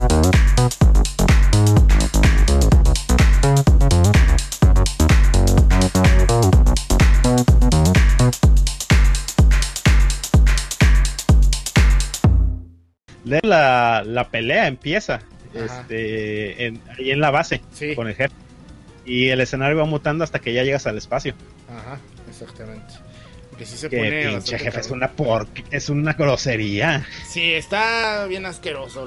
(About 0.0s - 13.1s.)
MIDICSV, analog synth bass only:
0, 0, Header, 1, 2, 480
1, 0, Start_track
1, 0, Key_signature, 6, "major"
1, 0, Tempo, 476190
1, 820, Time_signature, 4, 2, 24, 8
1, 13186, End_track
2, 0, Start_track
2, 0, Title_t, "Analog synth bass"
2, 0, Program_c, 0, 38
2, 98, Note_on_c, 0, 39, 101
2, 234, Note_on_c, 0, 42, 100
2, 249, Note_off_c, 0, 39, 0
2, 306, Note_off_c, 0, 42, 0
2, 578, Note_on_c, 0, 47, 100
2, 672, Note_off_c, 0, 47, 0
2, 820, Note_on_c, 0, 32, 110
2, 912, Note_off_c, 0, 32, 0
2, 955, Note_on_c, 0, 32, 101
2, 1026, Note_off_c, 0, 32, 0
2, 1195, Note_on_c, 0, 30, 101
2, 1266, Note_off_c, 0, 30, 0
2, 1538, Note_on_c, 0, 44, 93
2, 1845, Note_off_c, 0, 44, 0
2, 1916, Note_on_c, 0, 32, 102
2, 2069, Note_off_c, 0, 32, 0
2, 2156, Note_on_c, 0, 32, 99
2, 2447, Note_off_c, 0, 32, 0
2, 2501, Note_on_c, 0, 37, 85
2, 2636, Note_on_c, 0, 32, 91
2, 2651, Note_off_c, 0, 37, 0
2, 2707, Note_off_c, 0, 32, 0
2, 2740, Note_on_c, 0, 37, 111
2, 2833, Note_off_c, 0, 37, 0
2, 2876, Note_on_c, 0, 37, 96
2, 2946, Note_off_c, 0, 37, 0
2, 3116, Note_on_c, 0, 35, 108
2, 3187, Note_off_c, 0, 35, 0
2, 3460, Note_on_c, 0, 49, 92
2, 3634, Note_off_c, 0, 49, 0
2, 3700, Note_on_c, 0, 37, 82
2, 3793, Note_off_c, 0, 37, 0
2, 3837, Note_on_c, 0, 49, 84
2, 3907, Note_off_c, 0, 49, 0
2, 3940, Note_on_c, 0, 41, 96
2, 4075, Note_on_c, 0, 44, 102
2, 4090, Note_off_c, 0, 41, 0
2, 4146, Note_off_c, 0, 44, 0
2, 4180, Note_on_c, 0, 37, 87
2, 4273, Note_off_c, 0, 37, 0
2, 4316, Note_on_c, 0, 37, 98
2, 4387, Note_off_c, 0, 37, 0
2, 4660, Note_on_c, 0, 42, 115
2, 4753, Note_off_c, 0, 42, 0
2, 4795, Note_on_c, 0, 42, 101
2, 4866, Note_off_c, 0, 42, 0
2, 5035, Note_on_c, 0, 39, 107
2, 5106, Note_off_c, 0, 39, 0
2, 5380, Note_on_c, 0, 30, 91
2, 5686, Note_off_c, 0, 30, 0
2, 5756, Note_on_c, 0, 42, 104
2, 5908, Note_off_c, 0, 42, 0
2, 5994, Note_on_c, 0, 42, 98
2, 6286, Note_off_c, 0, 42, 0
2, 6339, Note_on_c, 0, 46, 83
2, 6476, Note_on_c, 0, 42, 89
2, 6491, Note_off_c, 0, 46, 0
2, 6547, Note_off_c, 0, 42, 0
2, 6579, Note_on_c, 0, 35, 108
2, 6672, Note_off_c, 0, 35, 0
2, 6716, Note_on_c, 0, 35, 100
2, 6786, Note_off_c, 0, 35, 0
2, 6957, Note_on_c, 0, 30, 104
2, 7027, Note_off_c, 0, 30, 0
2, 7301, Note_on_c, 0, 47, 89
2, 7474, Note_off_c, 0, 47, 0
2, 7540, Note_on_c, 0, 35, 81
2, 7633, Note_off_c, 0, 35, 0
2, 7677, Note_on_c, 0, 47, 84
2, 7747, Note_off_c, 0, 47, 0
2, 7781, Note_on_c, 0, 39, 100
2, 7918, Note_on_c, 0, 42, 98
2, 7933, Note_off_c, 0, 39, 0
2, 7988, Note_off_c, 0, 42, 0
2, 8260, Note_on_c, 0, 47, 99
2, 8353, Note_off_c, 0, 47, 0
2, 13186, End_track
0, 0, End_of_file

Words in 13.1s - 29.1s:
de la, la pelea empieza Ajá. este en, ahí en la base Sí. con el jefe y el escenario va mutando hasta que ya llegas al espacio Ajá, exactamente. Que sí se que pone pinche jefe es una por es una grosería Sí, está bien asqueroso.